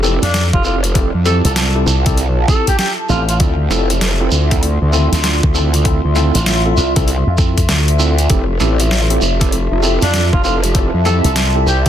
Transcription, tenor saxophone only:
0.23 D4
0.53 F4
0.65 F4
1.26 A4
1.45 A4
2.49 A4
2.68 G4
2.79 G4
3.10 F4
3.29 F4
10.02 D4
10.33 F4
10.44 F4
11.06 A4
11.25 A4
11.67 G4

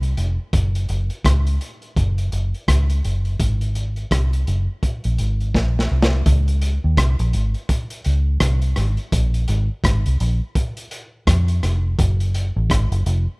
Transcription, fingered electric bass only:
Already playing: C2
0.18 F1
0.53 F#1
0.90 F#1
1.25 C#2
1.97 F#1
2.33 F#1
2.69 C#2
3.05 F#1
3.40 G#1
4.11 C2
4.48 F#1
5.05 A#1
5.19 G#1
5.55 A#1
5.91 C2
6.26 C#2
6.84 D#2
6.98 C2
7.20 A#1
7.34 G#1
8.06 C#2
8.41 C2
8.77 G#1
9.13 A#1
9.49 G#1
9.84 G#1
10.06 C2
10.21 A#1
11.27 F2
11.63 F1
11.99 F#1
12.56 A1
12.70 G#1
12.92 F#1
13.06 F1

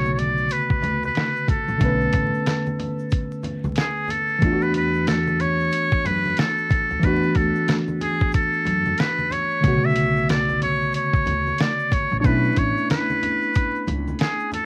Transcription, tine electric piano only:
Already playing: C#3 D3 A3 B3 F#4
1.78 D3 A3 B3
1.84 C#4 B4
4.39 E3 A3 B3
4.44 D4 F4
4.53 F#4
6.99 E3 A3 B3
7.05 D4 F#4
9.61 D3 A3 B3
9.66 C#3 F#4
12.21 A3 B3 D4
12.26 C#4 E4

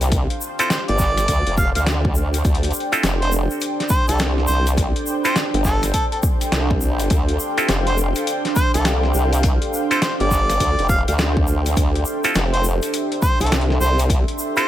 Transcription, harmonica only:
0.60 C5
0.70 C5
0.88 D5
1.58 F5
1.76 F5
3.21 C5
3.90 C5
4.08 A4
4.47 C5
5.24 C5
5.64 A4
5.93 A4
6.12 A4
7.87 C5
8.56 C5
8.74 A4
9.91 C5
10.02 C5
10.20 D5
10.89 F5
11.08 F5
12.53 C5
13.22 C5
13.41 A4
13.81 C5
14.57 C5

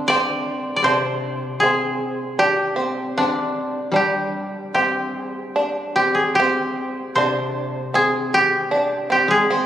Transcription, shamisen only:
0.10 C4
0.86 D4
1.63 C4
2.39 D4
2.76 C4
3.18 C4
3.94 D4
4.75 C4
5.56 D4
5.97 C4
6.40 C4
7.18 D4
7.94 C4
8.71 D4
9.10 C4
9.50 C4

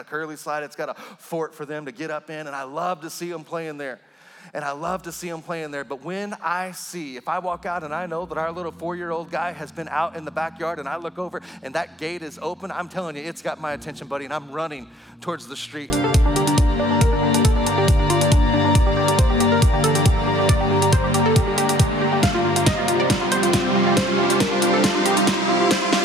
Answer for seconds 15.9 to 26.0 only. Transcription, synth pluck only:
15.93 D4
16.04 A4
16.14 D4
16.26 D4
16.36 G4
16.47 D4
16.58 D4
16.79 D4
16.91 D4
17.01 A#4
17.13 D4
17.23 D4
17.34 D4
17.45 A4
17.56 D4
17.66 D4
17.78 G4
17.88 D4
18.00 D4
18.10 F4
18.21 D4
18.32 D4
18.53 D4
18.65 D4
18.75 D5
18.87 G4
18.97 G4
19.08 G4
19.19 C5
19.30 G4
19.40 G4
19.52 A#4
19.62 G4
19.73 G4
19.84 A4
19.95 G4
20.06 G4
20.27 G4
20.39 G4
20.49 D5
20.60 G4
20.71 G4
20.82 G4
20.93 C5
21.04 G4
21.14 G4
21.26 A4
21.36 G4
21.47 G4
21.58 G4
21.69 G4
21.80 G4
22.01 G4
22.13 G4
22.23 F5
22.34 F4
22.45 F4
22.56 F4
22.67 D#5
22.78 F4
22.88 F4
23.00 D5
23.10 F4
23.21 F4
23.32 C5
23.43 F4
23.53 F4
23.75 F4
23.87 F4
23.97 C5
24.08 F4
24.19 F4
24.30 F4
24.40 A#4
24.52 F4
24.62 F4
24.73 A4
24.84 F4
24.95 F4
25.05 G4
25.17 F4
25.27 F4
25.49 F4
25.60 F4
25.71 C5
25.82 F4
25.92 F4

